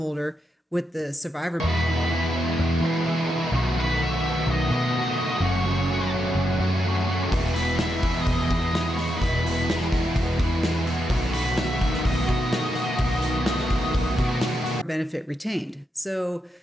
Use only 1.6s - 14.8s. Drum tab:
HH |----------------|----------------|----------------|o-o-o-o-o-o-o-o-|
SD |----------------|----------------|----------------|----o-------o---|
BD |----------------|----------------|----------------|o-----o-o-o-----|

HH |o-o-o-o-o-o-o-o-|o-o-o-o-o-o-o-o-|o-o-o-o-o-o-o-o-|
SD |----oo------o---|----o--o----o---|----oo------o---|
BD |o-----o-o-o-----|o-----o-o-o-----|o-----o-o-o-----|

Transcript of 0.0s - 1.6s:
holder with the survivor